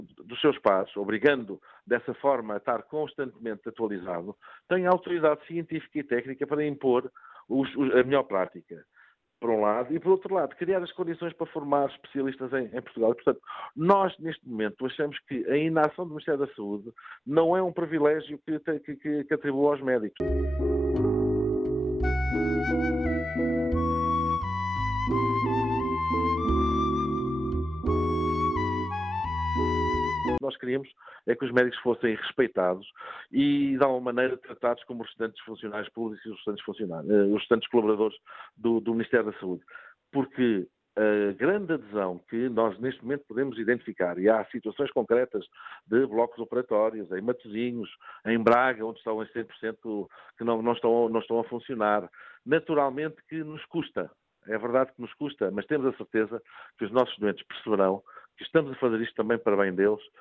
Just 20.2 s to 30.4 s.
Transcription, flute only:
20.20 20.63 D#5 medium
22.03 23.07 F#5 medium
23.06 23.73 E5 medium
23.74 24.45 C#6 medium
24.43 25.10 B5 loud
25.11 25.47 C6 loud
25.46 25.81 A5 medium
25.80 26.39 C6 medium
26.37 27.52 D6 loud
27.88 28.58 C#6 loud
28.56 28.89 B5 medium
28.90 29.13 G#5 medium
29.12 29.26 A5 medium
29.25 30.29 B5 medium
30.28 30.38 G#5 medium

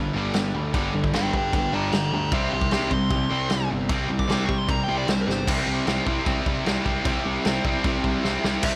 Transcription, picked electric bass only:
0.00 0.12 G1 medium
0.15 0.32 G1 loud
0.34 0.51 G1 medium
0.54 0.71 D2 medium
0.74 0.91 G1 medium
0.94 1.11 G1 medium
1.14 1.31 G1 medium
1.33 1.51 G2 medium
1.53 1.70 G1 loud
1.73 1.90 G1 medium
1.93 2.10 G1 medium
2.13 2.30 D2 loud
2.32 2.49 C2 medium
2.53 2.70 C2 medium
2.73 2.89 C2 medium
2.91 3.08 C3 medium
3.10 3.28 C2 loud
3.31 3.48 C2 medium
3.51 3.68 C2 medium
3.71 3.88 G1 medium
3.89 4.07 C2 loud
4.10 4.27 C2 medium
4.29 4.46 C2 medium
4.49 4.66 C3 medium
4.68 4.86 C2 loud
4.88 5.06 C2 medium
5.08 5.25 C2 medium
5.27 5.45 G1 medium
5.47 5.60 C2 medium
5.67 5.80 C2 loud
5.87 6.00 C2 medium
6.07 6.19 C2 medium
6.27 6.39 C2 loud
6.46 6.58 C2 loud
6.66 6.79 C2 medium
6.86 6.98 C2 medium
7.05 7.18 C2 loud
7.25 7.38 C2 loud
7.46 7.58 C2 medium
7.65 7.77 C2 medium
7.85 7.97 C2 medium
8.04 8.17 C2 medium
8.25 8.37 C2 medium
8.44 8.56 C2 medium
8.63 8.76 C2 medium

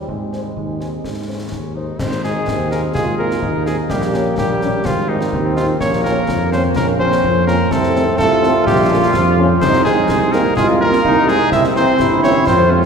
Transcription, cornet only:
0.33 0.41 G#5 soft
0.80 0.89 G#5 soft
1.27 1.77 C#4 medium
1.75 2.01 D#4 medium
2.00 2.23 C5 medium
2.24 2.68 G#4 medium
2.71 2.82 A#4 medium
2.95 3.17 G#4 medium
3.18 3.63 A#4 medium
3.66 3.77 G#4 medium
3.90 4.35 G4 medium
4.38 4.87 G4 medium
4.86 5.11 F4 loud
5.09 5.56 D#4 medium
5.56 5.67 F4 loud
5.80 6.03 C#5 loud
6.04 6.49 A#4 medium
6.52 6.63 C5 loud
6.76 6.87 A#4 loud
7.00 7.44 C5 loud
7.47 7.73 A#4 loud
7.72 8.18 A4 loud
8.18 8.63 A4 loud
8.67 9.11 G4 loud
9.14 9.36 F4 medium
9.61 9.83 C5 loud
9.85 10.34 G#4 loud
10.32 10.56 A#4 loud
10.57 10.67 G#4 loud
10.81 11.30 A#4 loud
11.29 11.52 G#4 loud
11.53 11.63 E5 loud
11.76 12.20 C5 loud
12.23 12.45 C#5 loud
12.47 12.72 C5 loud
12.71 12.86 F4 medium

